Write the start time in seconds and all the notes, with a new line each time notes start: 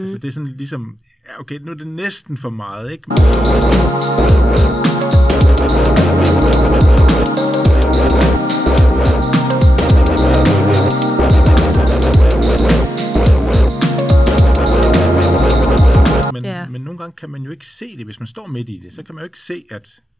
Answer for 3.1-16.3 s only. Already playing: A#3 C#4 F4 G#4 A#4
3.16 A#1 C#3 G#3 F4, kick, closed hi-hat, crash, tambourine
3.33 closed hi-hat
3.45 tambourine
3.61 A#1, closed hi-hat, tambourine
3.72 snare, closed hi-hat, tambourine
4.01 tambourine
4.17 A#1, tambourine
4.29 kick, closed hi-hat, tambourine
4.56 kick, tambourine
4.73 tambourine
4.84 snare, closed hi-hat, tambourine
5.01 C#5, closed hi-hat
5.11 C#4 F4 G#4 A#4 C#5, kick, tambourine
5.29 C#2, snare, closed hi-hat, tambourine
5.40 D#4, kick, closed hi-hat, tambourine
5.58 closed hi-hat
5.69 A#1, tambourine
5.84 D#5, closed hi-hat, tambourine
5.97 F2 D#5, snare, closed hi-hat, tambourine
6.25 snare, tambourine
6.41 A#1, tambourine
6.53 closed hi-hat, tambourine
6.70 A#1
6.80 A#1, kick, tambourine
6.97 kick, tambourine
7.09 snare, closed hi-hat, tambourine
7.26 closed hi-hat
7.37 C4 D#4 G4 A#4 C#5, tambourine
7.53 C#5, closed hi-hat, tambourine
7.65 C2 C3 G3 A#3 D#4, kick, closed hi-hat, tambourine
7.82 closed hi-hat
7.93 tambourine
8.10 C2, closed hi-hat, tambourine
8.21 snare, closed hi-hat, tambourine
8.49 snare, tambourine
8.66 C2, tambourine
8.77 kick, closed hi-hat, tambourine
9.05 kick, tambourine
9.22 tambourine
9.33 snare, closed hi-hat, tambourine
9.50 C5, closed hi-hat
9.61 C4 D#4 G4 A#4 C5, kick, tambourine
9.78 D#2, snare, closed hi-hat, tambourine
9.89 kick, closed hi-hat, tambourine
10.06 closed hi-hat
10.17 C2, tambourine
10.33 D#5, closed hi-hat, tambourine
10.45 G2 D#5, snare, closed hi-hat, tambourine
10.74 tambourine
10.90 closed hi-hat, tambourine
11.02 closed hi-hat, tambourine
11.19 C2
11.30 D#2, kick, tambourine
11.46 C4 D#4 G4 A#4, kick, closed hi-hat, tambourine
11.58 snare, closed hi-hat, tambourine
11.74 C2 C4 D#4 G4 C5, kick, closed hi-hat
11.86 C2, tambourine
12.02 closed hi-hat, tambourine
12.13 A#1 C#3 G#3 F4, kick, closed hi-hat, tambourine
12.31 closed hi-hat
12.42 tambourine
12.58 A#1, closed hi-hat, tambourine
12.70 snare, closed hi-hat, tambourine
12.97 snare, tambourine
13.14 A#1, tambourine
13.26 kick, closed hi-hat, tambourine
13.53 kick, tambourine
13.70 tambourine
13.81 snare, closed hi-hat, tambourine
13.98 C#5, closed hi-hat
14.09 C#4 F4 G#4 A#4 C#5, kick, tambourine
14.26 C#2, snare, closed hi-hat, tambourine
14.37 kick, closed hi-hat, tambourine
14.55 closed hi-hat
14.66 A#1, tambourine
14.83 D#5, closed hi-hat, tambourine
14.94 F2 D#5, snare, closed hi-hat, tambourine
15.22 tambourine
15.38 A#1, tambourine
15.49 closed hi-hat, tambourine
15.67 A#1
15.77 A#1, kick, tambourine
15.93 kick, tambourine
16.06 snare, closed hi-hat, tambourine
16.23 closed hi-hat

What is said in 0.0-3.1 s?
altså det er sådan ligesom, ja, okay, nu er det næsten for meget, ikke?